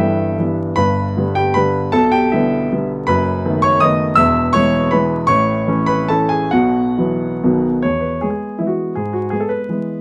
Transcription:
grand piano
Already playing: G1 G2 G4 E5 G5
0.00 E3 G3 B3 E4
0.39 E3 G3 B3
0.76 G1 G2 B4 B5
1.17 D3 G3 B3
1.35 G4 G5
1.54 D3 G3 B3 B4 B5
1.92 B1 B2 A4 A5
2.12 G4 G5
2.32 D3 G3 B3 E4 E5
2.72 D3 G3 B3
3.07 F#1 F#2 B4 B5
3.45 D#3 A3 B3
3.62 C#5 C#6
3.80 D#3 A3 B3 D#5 D#6
4.15 E1 E2 E5 E6
4.53 E3 G#3 B3 C#5 C#6
4.91 E3 G#3 B3 B4 B5
5.27 A1 A2 C#5 C#6
5.67 E3 A3 C#4
5.86 B4 B5
6.08 E3 A3 C#4 A4 A5
6.29 G#4 G#5
6.51 B1 B2 F#4 F#5
6.98 E3 F#3 B3
7.43 B1 B2 D#3 F#3 B3
7.82 E2 C#5
8.00 B4
8.21 G#3 B3 G#4
8.30 G#4
8.58 E3 G#3 B3 E4
8.67 F#4
8.95 G#2 G#4
9.13 F#4
9.30 G#3 B3 G#4
9.40 A4
9.49 B4
9.69 E3 G#3 B3

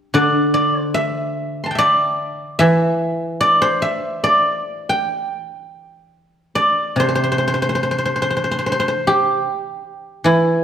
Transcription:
guzheng
Already playing: G4
0.14 D3 D5
0.54 D5
0.79 C5
0.94 E5
1.64 A5 C6
1.71 G5
1.75 D5 E5
2.59 E3 E5
3.41 D5
3.62 C5
3.82 E5
4.24 D5
4.89 G5
6.55 D5
6.96 C3 C5
7.09 C5
7.15 C5
7.24 C5
7.32 C5
7.38 C5
7.48 C5
7.54 C5
7.62 C5
7.69 C5
7.75 C5
7.83 C5
7.91 C5
7.98 C5
8.05 C5
8.16 C5
8.22 C5
8.30 C5
8.37 C5
8.44 C5
8.51 C5
8.59 C5
8.66 C5
8.72 C5
8.80 C5
8.88 C5
9.07 G4
10.24 E3 E4

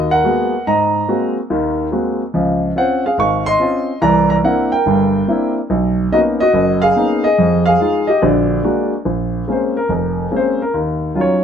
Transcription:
grand piano
Already playing: D#2 D#5
0.11 A#4 F#5
0.24 G#3 A#3 B3 F#4
0.67 G#2 D#5 A#5
1.08 G#3 A#3 C4 F#4
1.50 D#2 D#3
1.92 G#3 A#3 C4 F#4
2.34 C#2 F3
2.76 C4 C#4 F4 C5 F#5
3.06 G#4 F5
3.18 G#1 F5 C#6
3.46 D#5 C6
3.60 C4 C#4 F4
4.02 C2 E3 D5 A#5
4.30 D5 A#5
4.43 A#3 C4 D4 E4 A#4 F#5
4.72 A#4 G5
4.86 G1 G2
5.28 A#3 C4 D4 E4
5.70 B1
6.12 A#3 B3 C#4 D#4 F#4 D#5
6.40 F#4 D#5
6.53 F#1
6.82 G#4 F5
6.96 A#3 B3 C#4 D#4
7.24 G#4 D#5
7.38 F2
7.66 G#4 F5
7.80 G#3 D#4 F4
8.07 G4 D#5
8.22 A#1 D3 F#4 D5
8.64 G#3 A#3 D4 F#4
9.05 A#1
9.47 G#3 A#3 C4 C#4
9.52 C5
9.77 A#4
9.89 F1
9.94 A#4
10.31 G#3 A#3 C4 C#4
10.36 C5
10.62 A#4
10.74 D#2
11.15 F#3 C#4 D#4 F4
11.21 C#5

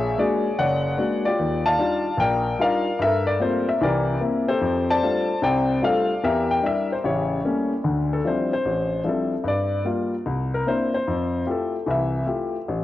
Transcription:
grand piano
Already playing: A#1 G#4 C#5 E5
0.18 G#3 A#3 D4 F#4 G#4 D5
0.59 F#1 C#5 D5 F#5
0.98 G#3 A#3 D4 F#4
1.25 F4 G4 D5
1.39 D#2
1.66 D5 F5 A5
1.79 G3 D4 D#4 F4
2.17 A#1 A#4 D5 G5
2.59 G3 D4 D#4 F4 D5 F5
2.63 A#4
2.99 G2 A4 A#4 E5
3.27 D5
3.39 G3 A3 A#3 C4 F4 C5
3.69 E5
3.81 C2 E3 G4 A#4 D5
4.21 A#3 C4 E4
4.48 G4 A4 C5
4.61 F2
4.90 C5 D5 A5
5.03 G3 A3 D4 F4
5.42 C2 C3 C5 D5 G5
5.82 G3 A3 D4 F4 A4 D5 F5
6.23 E2 G4 A#4 E5
6.51 G5
6.63 G3 D4 E4 E5
6.92 C5
7.04 A1 C#3 E4 G4 C#5
7.45 G3 A3 A#3 C#4
7.84 D2 D3
8.13 A4
8.25 F3 G3 C4 D4 E4 C5
8.53 C5
8.65 A1
9.04 F3 G3 C4 D4 E4 G#4
9.08 A4
9.44 G2
9.48 D5
9.85 G3 A#3 F4
10.26 C2
10.54 A#4
10.66 A#3 C4 D4 E4 C5
10.94 C5
11.07 F2
11.46 A3 E4 F4 G4
11.51 A4
11.86 C2 E3
11.90 E5
12.26 A3 E4 F4 G4
12.68 A1

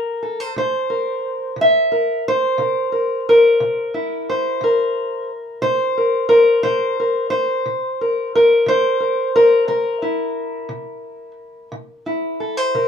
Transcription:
steel-string acoustic guitar
Already playing: C3 A#4
0.23 A4
0.40 C5
0.51 A4
0.56 C3 C5
0.90 A#4
1.56 C3
1.61 E5
1.92 A#4
2.28 C5
2.58 C3 A#4
2.92 A#4
3.29 A#4
3.60 C3
3.94 E4
4.30 C5
4.61 C3 A#4
5.62 C3 C5
5.98 A#4
6.29 A#4
6.63 C3 C5
7.00 A#4
7.30 C5
7.66 C3
8.01 A#4
8.35 A#4
8.66 C3 C5
9.00 A#4
9.36 A#4
9.68 C3 A#4
10.02 E4
10.69 C3
11.72 C3
12.06 E4
12.40 A4
12.57 C5
12.75 C3 A#4

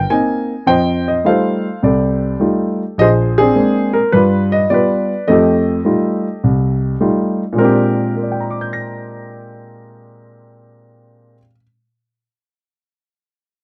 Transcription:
grand piano
Already playing: A#4 G5
0.10 A#3 C4 D#4 D#5 G#5
0.66 F2 C5 D#5 G5
1.08 D#5
1.24 G3 A3 D#4 F4 A4 C5 F5
1.83 C2 G4 A4 D5
2.40 G3 A3 D#4 F4
2.98 A#1 G#4 C5 D#5
3.38 C4 D4 G#4
3.56 G#3 A#3 C4 D4
3.93 A#4
4.12 G2 D4 F4 B4
4.52 D#5
4.70 G3 B3 F4 B4 D5
5.28 F2 A3 A4 D#5
5.32 G4
5.85 G3 A3 D#4 F4
6.44 C2
7.00 G3 A3 D#4 F4
7.53 A#2 G#3
7.58 C4 D4 A#4
7.64 G4
8.16 A#4
8.23 D5
8.32 G5
8.41 A#5
8.51 D6
8.61 G6
8.73 A#6

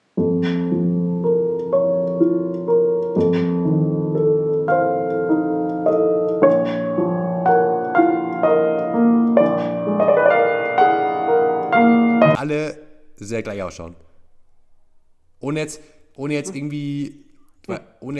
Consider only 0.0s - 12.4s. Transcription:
grand piano
0.17 F2
0.71 F3
1.24 A#4
1.73 C#5
2.21 F4
2.68 A#4
3.16 F2
3.65 D#3
4.15 A4
4.68 C5 F5
5.29 D#4
5.86 A4 D#5
6.42 A#1 C#5
6.98 F3
7.46 A#4 F#5
7.95 F4 F5
8.43 A#4 D#5
8.94 A#3
9.37 A#1 D5
9.87 G#3
10.00 D#5
10.08 D5
10.17 B4
10.26 D5
10.30 A#4 F5
10.78 G#4 F#5
11.28 A#4
11.72 A#3 F5
12.22 D#2 D#5

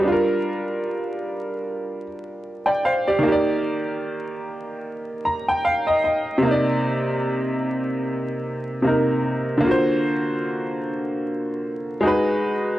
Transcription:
upright piano
0.00 G3 D4
0.08 F4
0.12 A#4
2.66 D5 G5
2.85 C5 F5
3.08 G4 D5
3.19 D#3
3.23 A#3
3.28 G4
3.32 D5
5.25 A#5
5.48 G5
5.65 F5
5.87 D#5
6.04 D#5
6.38 C3
6.42 A#3
6.47 D#4
6.51 D5
8.82 C3 A#3
8.87 D#4 A#4
9.57 D3 A#3
9.64 F4 F#4
9.71 C5
12.01 G#3 D#4
12.05 F#4 B4

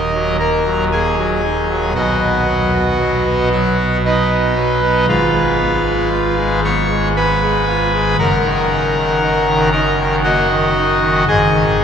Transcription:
pipe organ
Already playing: D#1 D#2 D#4 A#4 D#5
0.14 F#3
0.39 A#3 A#4 A#5
0.65 F#3
0.92 A#3 G#4 G#5
1.18 F#3
1.43 D#4
1.69 F#3
1.95 B1 B2 F#4 D#5 F#5
2.21 B3
2.47 F#3
2.75 B3
3.00 F#3
3.26 B3
3.52 F#3 F#4 F#5
3.78 B3
4.05 D#4 B4 D#5
4.31 B3
4.56 F#3
4.82 B3
5.08 G#1 G#2 F4 B4 F5
5.34 G#3
5.59 B3
5.86 G#3
6.11 F4
6.38 G#3
6.64 B3 C#5 C#6
6.90 G#3
7.16 B3 B4 G#5 B5
7.42 G#3
7.68 F4
7.94 G#3
8.18 F#1 F#2 A#4 F#5 A#5
8.45 D#3
8.71 D#4
8.97 D#3
9.22 D#4
9.47 D#3
9.72 D#4 A#4 A#5
9.99 D#3
10.24 A#3 F#4 D#5 F#5
10.49 D#3
10.75 D#4
11.01 D#3
11.28 G#1 G#2 G#4 D#5 G#5
11.53 D#3
11.79 D#4

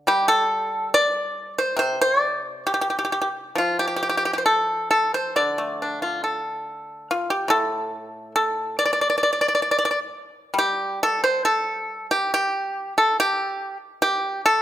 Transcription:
pipa
Already playing: D3
0.07 G3 G4
0.28 A4
0.94 D5
1.58 C5
1.77 C3 C5
2.01 C5
2.19 D5
2.67 G4
2.74 G4
2.81 G4
2.90 G4
2.99 G4
3.05 G4
3.12 G4
3.21 G4
3.55 F3 F4
3.79 G4
3.88 G4
3.96 G4
4.03 G4
4.09 G4
4.17 G4
4.25 G4
4.33 G4
4.38 C5
4.46 A4
4.91 A4
5.14 C5
5.36 D3 D5
5.58 A3
5.82 D4
6.02 F4
6.24 A4
7.11 F4
7.30 G4
7.48 A2 A4
8.36 A4
8.79 D5
8.85 D5
8.93 D5
9.01 D5
9.10 D5
9.18 D5
9.23 D5
9.33 D5
9.41 D5
9.48 D5
9.55 D5
9.62 D5
9.71 D5
9.79 D5
9.85 D5
9.91 D5
10.54 G3
10.58 G4
11.03 A4
11.24 C5
11.45 A4
12.11 G4
12.34 G4
12.98 A4
13.20 G4
14.02 G4
14.46 A4

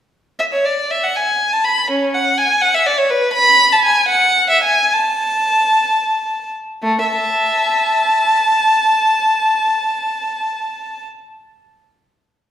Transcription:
violin
0.39 E5
0.53 C#5
0.65 D5
0.90 E5
1.04 F#5
1.16 G#5
1.52 A5
1.64 B5
1.91 C#4
2.15 F#5
2.38 G#5
2.61 F#5
2.75 E5
2.86 D5
2.98 C#5
3.10 B4
3.34 B5
3.72 A5
3.85 G#5
4.09 F#5
4.50 E5
4.64 G#5
4.93 A5
6.83 A3
7.04 E5 A5

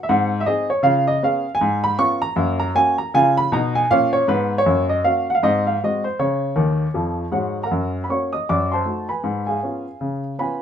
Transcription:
grand piano
0.03 E5
0.09 G#2 C4 F#5
0.40 E5
0.46 C4 D#4 G#4 D#5
0.70 C#5
0.83 C#3 F4 F5
1.07 D#5
1.23 B3 C#4 G#4 F5
1.55 G#5
1.61 G#2
1.84 B5
1.98 B3 C#4 F4 C#6
2.22 A#5
2.36 F#2 A#3
2.60 A#5
2.75 A#3 C#4 F#4 G#5
2.98 A#5
3.14 C#3 F4 G#5
3.37 B5
3.52 B2 D#4 A#5
3.75 G#5
3.90 A#2 C#4 F5
4.13 C#5
4.28 G#2 B3 B4
4.58 C#5
4.66 F#2 A#3
4.89 D#5
5.04 A#3 C#4 F#4 F5
5.30 F#5
5.35 F5
5.43 G#2 C4 D#5
5.67 F5
5.83 G#3 C4 F#4 D#5
6.04 C5
6.19 C#3 C#5
6.56 D#2 D#3
6.94 F2 F3
7.32 G#2 G#3 F#4 C#5 F#5
7.63 A#4 F#5 A#5
7.71 F#2
8.04 B5
8.10 A#3 C#4 F#4 C#5 C#6
8.33 D#5 D#6
8.49 F#2 D5 D6
8.72 C5 A5 C6
8.85 A3 D#4 F#4
9.09 B4 G#5 B5
9.24 G#2
9.47 G#4 F5 G#5
9.63 B3 C#4 F4
10.01 C#3
10.39 B3 C#4 F4 B4 G#5 B5

